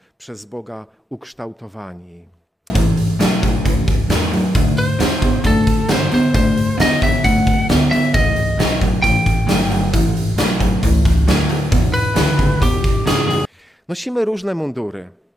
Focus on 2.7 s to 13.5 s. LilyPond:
<<
  \new Staff \with { instrumentName = "Lead electric guitar" } { \time 4/4 \key a \mixolydian \tempo 4 = 134 r1 | r8 c''4. a'4 c''8 c''8 | c''4 dis''8 e''8 fis''4 r8 e''8 | dis''4. r8 g''2 |
r1 | r8 b'4. g'4 gis'8 gis'8 | }
  \new Staff \with { instrumentName = "Overdriven electric guitar" } { \clef bass \time 4/4 \key a \mixolydian <a, e>4 <a, fis>8 <a, fis>8 <a, e>4 <a, fis>8 <a, fis>8 | <d a>4 <d b>8 <d b>8 <d a>4 <d b>8 <d b>8 | <d a>4 <d b>8 <d b>8 <d a>4 <d b>8 <d b>8 | <a, e>4 <a, fis>8 <a, fis>8 <a, e>4 <a, fis>8 <a, fis>8 |
<a, e>4 <a, fis>8 <a, fis>8 <a, e>4 <a, fis>8 <a, fis>8 | <e, b,>4 <e, cis>8 <e, cis>8 <e, b,>4 <e, cis>8 <e, cis>8 | }
  \new Staff \with { instrumentName = "Upright bass" } { \clef bass \time 4/4 \key a \mixolydian a,,4 b,,4 cis,4 e,4 | d,4 e,4 fis,8 r8 g,8 r8 | fis,4 e,4 fis,4 d,8 r8 | cis,4 b,,4 a,,4 g,,4 |
a,,4 b,,4 cis,4 d,4 | e,4 d,4 e,4 fis,4 | }
  \new DrumStaff \with { instrumentName = "Drums" } \drummode { \time 4/4 <hho bd>8 hho8 <hho sn>8 <hho bd>8 <hho bd>8 <hho bd>8 <hho sn>8 hho8 | <hho bd>8 hho8 <hho sn>8 <hho bd>8 <hho bd>8 <hho bd>8 <hho sn>8 hho8 | <hho bd>8 hho8 <hho sn>8 <hho bd>8 <hho bd>8 <hho bd>8 <hho sn>8 hho8 | <hho bd>8 hho8 <hho sn>8 <hho bd>8 <hho bd>8 <hho bd>8 <hho sn>8 hho8 |
<hho bd>8 hho8 <hho sn>8 <hho bd>8 <hho bd>8 <hho bd>8 <hho sn>8 hho8 | <hho bd>8 hho8 <hho sn>8 <hho bd>8 <hho bd>8 <hho bd>8 <hho sn>8 hho8 | }
>>